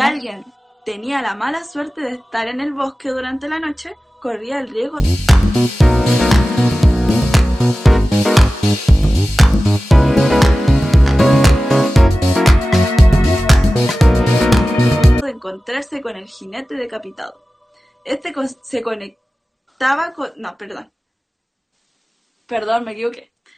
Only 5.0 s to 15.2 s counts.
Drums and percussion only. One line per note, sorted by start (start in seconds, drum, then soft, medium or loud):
5.04 open hi-hat medium
5.29 kick loud
5.29 clap loud
5.43 high conga medium
5.54 open hi-hat loud
5.81 kick loud
6.06 open hi-hat loud
6.31 kick loud
6.31 clap loud
6.31 high conga medium
6.57 open hi-hat medium
6.71 low conga medium
6.83 kick loud
7.09 open hi-hat medium
7.09 high conga medium
7.22 low conga medium
7.34 kick loud
7.34 clap loud
7.60 open hi-hat medium
7.86 kick loud
8.12 open hi-hat loud
8.37 kick loud
8.37 clap loud
8.63 open hi-hat loud
8.89 kick loud
9.03 low conga medium
9.15 open hi-hat medium
9.40 kick loud
9.40 clap loud
9.54 high conga medium
9.65 open hi-hat loud
9.91 kick loud
10.17 open hi-hat medium
10.17 high conga medium
10.42 kick loud
10.42 clap loud
10.42 high conga medium
10.68 kick medium
10.68 open hi-hat medium
10.82 low conga medium
10.94 kick loud
11.07 clap soft
11.19 open hi-hat loud
11.19 high conga medium
11.33 low conga medium
11.45 kick loud
11.45 clap loud
11.70 open hi-hat loud
11.96 kick loud
11.96 closed hi-hat loud
12.11 closed hi-hat soft
12.22 open hi-hat loud
12.35 closed hi-hat medium
12.47 kick loud
12.47 clap loud
12.47 closed hi-hat medium
12.61 closed hi-hat soft
12.73 cross-stick medium
12.73 open hi-hat loud
12.87 closed hi-hat medium
12.99 kick loud
12.99 closed hi-hat loud
13.13 closed hi-hat medium
13.13 low conga loud
13.24 open hi-hat medium
13.38 closed hi-hat soft
13.50 kick loud
13.50 clap loud
13.50 closed hi-hat loud
13.64 closed hi-hat medium
13.64 high conga medium
13.76 open hi-hat loud
13.89 cross-stick medium
13.89 closed hi-hat medium
14.01 kick loud
14.01 closed hi-hat medium
14.15 closed hi-hat medium
14.26 open hi-hat loud
14.41 closed hi-hat medium
14.52 kick loud
14.52 clap loud
14.52 closed hi-hat medium
14.52 high conga loud
14.67 closed hi-hat medium
14.79 open hi-hat loud
14.91 closed hi-hat medium
14.91 low conga medium
15.04 kick loud
15.04 closed hi-hat loud
15.18 closed hi-hat soft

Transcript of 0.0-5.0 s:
alguien tenía la mala suerte de estar en el bosque durante la noche, corría el riesgo